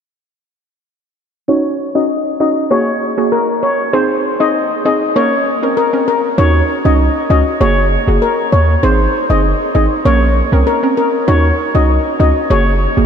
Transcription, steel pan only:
1.49 1.63 C#5 loud
1.95 2.08 D#5 medium
2.40 2.54 D#5 medium
2.71 3.15 C#5 loud
3.32 3.46 A#4 medium
3.63 3.77 C#5 medium
3.93 4.07 C5 loud
4.40 4.53 D#5 medium
4.86 4.99 D#5 medium
5.16 5.60 C#5 medium
5.77 5.91 A#4 medium
6.08 6.22 A#4 medium
6.38 6.52 C#5 loud
6.85 6.98 D#5 medium
7.30 7.44 D#5 medium
7.61 8.05 C#5 loud
8.22 8.36 A#4 medium
8.52 8.66 C#5 medium
8.83 8.97 C5 loud
9.30 9.42 D#5 medium
9.75 9.89 D#5 medium
10.05 10.50 C#5 medium
10.67 10.81 A#4 medium
10.97 11.11 A#4 medium
11.28 11.42 C#5 loud
11.75 11.87 D#5 medium
12.20 12.34 D#5 medium
12.51 12.95 C#5 loud

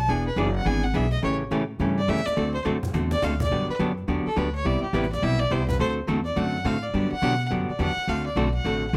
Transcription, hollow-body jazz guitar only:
0.08 0.28 E3 medium
0.08 0.28 B3 medium
0.08 0.29 D4 medium
0.08 0.29 G#4 medium
0.37 0.48 E3 medium
0.37 0.48 B3 medium
0.37 0.49 D4 medium
0.37 0.49 G#4 loud
0.65 0.85 E3 medium
0.65 0.85 B3 medium
0.65 0.85 D4 medium
0.65 0.86 G#4 medium
0.94 1.05 E3 medium
0.94 1.05 B3 medium
0.94 1.05 D4 medium
0.94 1.06 G#4 medium
1.22 1.42 C#3 medium
1.22 1.43 E3 medium
1.22 1.43 A3 medium
1.22 1.43 C#4 medium
1.22 1.43 G4 medium
1.51 1.63 C#3 medium
1.51 1.63 E3 medium
1.51 1.63 A3 medium
1.51 1.63 C#4 medium
1.51 1.63 G4 medium
1.80 2.00 C#3 medium
1.80 2.00 E3 medium
1.80 2.00 A3 medium
1.80 2.00 C#4 medium
1.80 2.00 G4 medium
2.08 2.19 C#3 medium
2.08 2.20 E3 medium
2.08 2.20 A3 medium
2.08 2.20 C#4 medium
2.08 2.20 G4 medium
2.36 2.57 D3 medium
2.36 2.57 A3 medium
2.36 2.57 C4 medium
2.36 2.57 F#4 medium
2.36 2.57 A4 medium
2.65 2.76 D3 medium
2.65 2.77 A3 medium
2.65 2.77 C4 medium
2.65 2.77 F#4 medium
2.65 2.77 A4 medium
2.93 3.14 D3 medium
2.93 3.14 A3 medium
2.93 3.14 C4 medium
2.93 3.14 F#4 medium
2.93 3.14 A4 medium
3.22 3.34 D3 medium
3.22 3.34 A3 medium
3.22 3.34 C4 medium
3.22 3.34 F#4 medium
3.22 3.34 A4 medium
3.51 3.71 D3 medium
3.51 3.71 F#3 medium
3.51 3.72 B3 medium
3.51 3.72 D4 medium
3.51 3.72 G4 medium
3.79 3.91 D3 medium
3.79 3.91 F#3 medium
3.79 3.91 B3 medium
3.79 3.91 D4 medium
3.79 3.91 G4 medium
4.08 4.28 D3 medium
4.08 4.28 F#3 medium
4.08 4.28 B3 medium
4.08 4.28 D4 medium
4.08 4.28 G4 medium
4.36 4.48 D3 medium
4.36 4.48 F#3 medium
4.36 4.48 B3 medium
4.36 4.48 D4 medium
4.36 4.48 G4 medium
4.65 4.85 C3 medium
4.65 4.85 G3 medium
4.65 4.85 B3 medium
4.65 4.85 E4 medium
4.65 4.86 G4 medium
4.94 5.05 C3 medium
4.94 5.05 G3 medium
4.94 5.05 B3 medium
4.94 5.05 E4 medium
4.94 5.05 G4 loud
5.22 5.42 C3 medium
5.22 5.42 G3 medium
5.22 5.42 B3 medium
5.22 5.43 E4 medium
5.22 5.43 G4 medium
5.51 5.62 C3 medium
5.51 5.62 G3 medium
5.51 5.63 B3 medium
5.51 5.63 E4 medium
5.51 5.63 G4 medium
5.79 5.99 D3 medium
5.79 6.00 A3 medium
5.79 6.00 C4 medium
5.79 6.00 F#4 medium
5.79 6.00 A4 medium
6.07 6.19 D3 medium
6.07 6.19 A3 medium
6.07 6.19 C4 medium
6.07 6.19 F#4 medium
6.07 6.20 A4 medium
6.36 6.56 D3 medium
6.36 6.56 A3 medium
6.36 6.57 C4 medium
6.36 6.57 F#4 medium
6.36 6.57 A4 medium
6.65 6.76 D3 medium
6.65 6.76 A3 medium
6.65 6.77 C4 medium
6.65 6.77 F#4 medium
6.65 6.77 A4 medium
6.94 7.14 D3 soft
6.94 7.14 F#3 medium
6.94 7.14 B3 medium
6.94 7.14 D4 medium
6.94 7.14 G4 medium
7.22 7.33 D3 medium
7.22 7.34 F#3 medium
7.22 7.34 B3 medium
7.22 7.34 D4 medium
7.22 7.34 G4 loud
7.51 7.71 D3 medium
7.51 7.71 F#3 medium
7.51 7.71 B3 medium
7.51 7.71 D4 medium
7.51 7.71 G4 medium
7.79 7.90 D3 medium
7.79 7.91 F#3 medium
7.79 7.91 B3 medium
7.79 7.91 D4 medium
7.79 7.91 G4 medium
8.08 8.28 D3 medium
8.08 8.28 A3 medium
8.08 8.28 C4 medium
8.08 8.28 F#4 medium
8.08 8.28 A4 medium
8.36 8.47 D3 medium
8.36 8.48 A3 medium
8.36 8.48 C4 medium
8.36 8.48 F#4 loud
8.36 8.48 A4 medium
8.65 8.85 D3 medium
8.65 8.85 A3 medium
8.65 8.85 C4 medium
8.65 8.85 F#4 medium
8.65 8.85 A4 medium

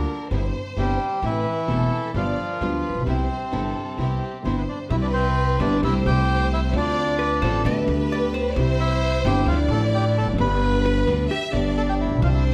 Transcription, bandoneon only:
0.00 0.28 D3 medium
0.00 0.28 D4 medium
0.78 1.20 G3 medium
0.78 1.25 G4 medium
1.24 2.11 E3 medium
1.24 2.12 E4 loud
2.16 3.03 F3 medium
2.16 3.03 F4 medium
3.08 4.64 C3 medium
3.08 4.44 C4 medium
4.45 4.55 C4 medium
4.45 4.55 C5 medium
4.58 4.63 B3 soft
4.58 4.63 B4 medium
4.69 4.79 D4 medium
4.69 4.79 D5 medium
4.90 4.97 E4 medium
4.90 4.95 E5 loud
5.02 5.08 D4 medium
5.02 5.07 D5 medium
5.13 5.56 C4 medium
5.13 5.60 C5 loud
5.61 5.81 D4 medium
5.61 5.81 D5 loud
5.84 5.94 E4 medium
5.84 5.94 E5 loud
6.07 6.49 G4 medium
6.07 6.48 G5 loud
6.53 6.60 E4 medium
6.53 6.60 E5 loud
6.69 6.74 E5 medium
6.76 7.62 D4 medium
6.76 7.62 D5 loud
8.80 9.22 E4 medium
8.80 9.22 E5 loud
9.26 9.46 G4 medium
9.26 9.48 G5 loud
9.48 9.58 F4 medium
9.48 9.58 F5 medium
9.71 9.81 A4 medium
9.71 9.81 A5 loud
9.95 10.05 G4 medium
9.95 10.04 G5 loud
10.18 10.27 A4 medium
10.18 10.27 A5 loud
10.40 11.04 B4 medium
10.40 11.04 B5 loud
11.78 11.82 A4 medium
11.78 11.82 A5 loud
11.89 11.94 G4 medium
11.89 11.94 G5 loud
12.00 12.21 E4 medium
12.00 12.21 E5 medium
12.23 12.29 F4 medium
12.23 12.28 F5 medium
12.34 12.44 E4 medium
12.34 12.44 E5 medium

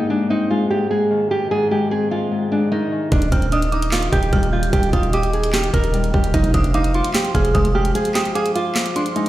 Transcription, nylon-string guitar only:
0.10 0.28 D4 medium
0.30 0.48 D#4 medium
0.50 0.68 F4 medium
0.70 0.88 G4 medium
0.91 1.28 G#4 medium
1.31 1.49 G4 medium
1.51 1.69 G#4 medium
1.71 1.89 G4 medium
1.91 2.09 G#4 medium
2.11 2.49 F4 medium
2.52 2.69 D4 medium
2.72 3.10 D#4 loud
3.12 3.30 D4 loud
3.32 3.50 C4 medium
3.52 3.70 D4 medium
3.72 3.90 D#4 medium
3.92 4.10 F4 medium
4.12 4.50 G4 medium
4.53 4.71 F4 medium
4.73 4.91 G4 loud
4.93 5.11 F4 medium
5.13 5.31 G4 medium
5.33 5.51 G#4 medium
5.53 5.71 G4 medium
5.73 6.11 A#4 medium
6.14 6.32 G4 medium
6.34 6.52 D#4 loud
6.54 6.72 D4 medium
6.74 6.92 D#4 medium
6.94 7.12 F4 medium
7.15 7.32 G4 medium
7.35 7.73 G#4 medium
7.75 7.93 G4 medium
7.95 8.13 G#4 medium
8.15 8.33 G4 medium
8.35 8.53 G#4 medium
8.55 8.93 F4 medium
8.96 9.13 D4 medium
9.16 9.29 D#4 medium

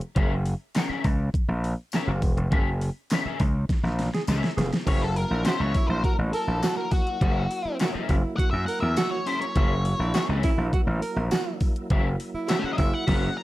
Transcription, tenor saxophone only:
4.14 4.23 G#4 medium
4.57 4.76 G#4 medium
5.32 5.43 E4 loud
5.46 5.54 F#4 loud
5.77 5.99 E4 loud
6.05 6.13 F#4 medium
6.34 6.57 A#4 loud
6.63 6.86 F#4 loud
7.66 7.77 E4 medium
7.81 7.89 F#4 loud
8.10 8.33 E4 loud
8.39 8.47 F#4 medium
8.68 8.92 A#4 loud
8.97 9.21 F#4 loud
10.00 10.12 E4 medium
10.14 10.23 F#4 loud
10.44 10.67 E4 loud
10.73 10.82 F#4 medium
11.02 11.25 A#4 loud
11.31 11.55 F#4 loud
12.35 12.46 E4 loud
12.49 12.58 F#4 loud
12.78 13.02 E4 loud
13.06 13.22 F#4 medium

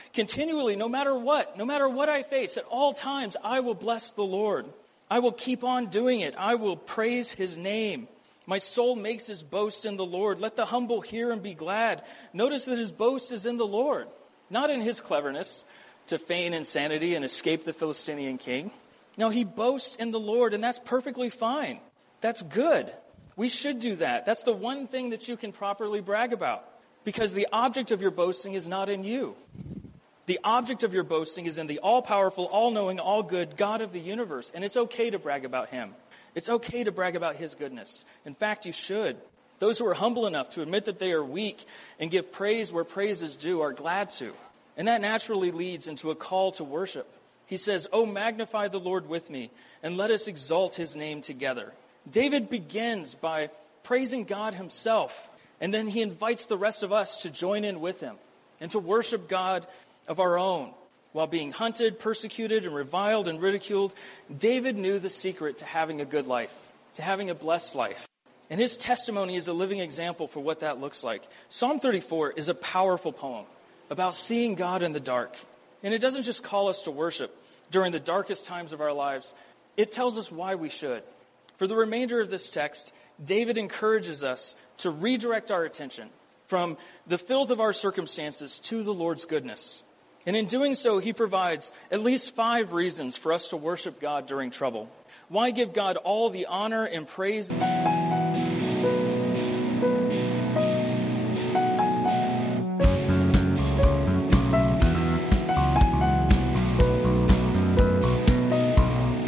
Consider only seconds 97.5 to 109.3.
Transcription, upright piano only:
97.50 97.64 E5 medium
97.61 97.87 F#5 medium
97.86 98.12 G#5 loud
98.11 98.58 F#5 medium
98.83 99.81 B4 medium
99.82 100.61 B4 medium
100.56 101.60 D#5 medium
101.55 101.83 F#5 medium
101.79 102.07 G#5 loud
102.05 102.53 F#5 medium
102.80 103.77 C#5 medium
103.78 104.57 C#5 medium
104.53 105.50 E5 loud
105.49 105.78 F#5 medium
105.76 106.01 G#5 loud
106.01 106.49 F#5 loud
106.79 107.75 B4 medium
107.77 108.54 B4 medium
108.51 109.28 D#5 medium

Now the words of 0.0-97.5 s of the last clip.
continually, no matter what, no matter what I face, at all times, I will bless the Lord. I will keep on doing it. I will praise his name. My soul makes his boast in the Lord. Let the humble hear and be glad. Notice that his boast is in the Lord, not in his cleverness to feign insanity and escape the Philistinian king. No, he boasts in the Lord, and that's perfectly fine. That's good. We should do that. That's the one thing that you can properly brag about. Because the object of your boasting is not in you. The object of your boasting is in the all powerful, all knowing, all good God of the universe. And it's okay to brag about him. It's okay to brag about His goodness. In fact, you should. Those who are humble enough to admit that they are weak and give praise where praise is due are glad to. And that naturally leads into a call to worship. He says, Oh, magnify the Lord with me, and let us exalt his name together. David begins by praising God himself, and then he invites the rest of us to join in with him and to worship God of our own while being hunted, persecuted, and reviled and ridiculed, David knew the secret to having a good life, to having a blessed life. And his testimony is a living example for what that looks like. Psalm 34 is a powerful poem about seeing God in the dark. And it doesn't just call us to worship during the darkest times of our lives, it tells us why we should. For the remainder of this text, David encourages us to redirect our attention from the filth of our circumstances to the Lord's goodness. And in doing so, he provides at least five reasons for us to worship God during trouble. Why give God all the honor and praise